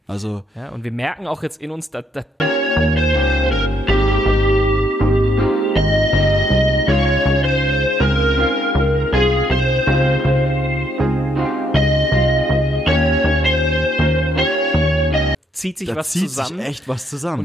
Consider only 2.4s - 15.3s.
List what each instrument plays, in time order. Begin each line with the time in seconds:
Already playing: synth keys G4
2.40 clean electric guitar D#3 A#3 C#4 G4, synth keys A#3 C#4 F4 A#4, electric slide guitar C#5
2.76 analog synth bass D#2
2.97 electric slide guitar C5
3.13 analog synth bass C#2, clean electric guitar D#3 A#3 C#4 G4
3.51 analog synth bass G1, electric slide guitar A#4
3.88 analog synth bass G#1, clean electric guitar G#3 C4 D#4 G4, synth keys A#3 C4 D#4 G4, electric slide guitar G4
4.25 analog synth bass G#1, clean electric guitar C4 D#4 G4
4.99 analog synth bass G#1, synth keys A#3 C4 D#4 G4
5.37 clean electric guitar G#3 C4 D#4 G4, synth keys A#3 C4 D#4 F4
5.76 analog synth bass G#1, electric slide guitar D#5
6.12 analog synth bass G1, clean electric guitar G#3 C4 D#4 G4
6.50 analog synth bass C2
6.86 analog synth bass C#2, clean electric guitar C#3 G#3, synth keys C#4 D#4 F4 G#4, electric slide guitar C#5
6.91 clean electric guitar F4
7.26 analog synth bass C#2
7.44 electric slide guitar C5
8.00 analog synth bass C#2, synth keys C4 D#4 F4 G#4, electric slide guitar A#4
8.37 clean electric guitar C#3 G#3 C4 F4, synth keys C4 D#4 F4 G#4
8.75 analog synth bass C#2
9.13 analog synth bass C2, clean electric guitar G#3 C4 F4, electric slide guitar G#4
9.50 analog synth bass C2, electric slide guitar C5
9.87 analog synth bass C#2, clean electric guitar C#3 G#3 C4 F4, synth keys C4 D#4 F4 G4
10.24 analog synth bass C#2, clean electric guitar G#3 C4 F4
10.98 analog synth bass C#2, synth keys C4 D#4 F4 G#4
11.36 clean electric guitar C#3 G#3 C4 F4, synth keys C4 D#4 F4 F#4
11.45 synth keys G4
11.74 analog synth bass C#2, electric slide guitar D#5
12.12 analog synth bass C2, clean electric guitar G#3 C4 F4
12.49 analog synth bass C#2
12.85 analog synth bass D#2, clean electric guitar D#3 A#3 C#4, synth keys A#3 C#4 F4 G4, electric slide guitar C#5
12.91 clean electric guitar G4
13.24 analog synth bass D#2
13.45 electric slide guitar C5
13.98 analog synth bass D#2, synth keys A#3 C#4 F4 A#4
14.35 clean electric guitar D#3 A#3 C#4 G4, synth keys A#3 C#4 F4 G4, electric slide guitar C#5
14.74 analog synth bass D#2
15.11 analog synth bass C#2, clean electric guitar D#3 A#3 C#4 G4, electric slide guitar D#5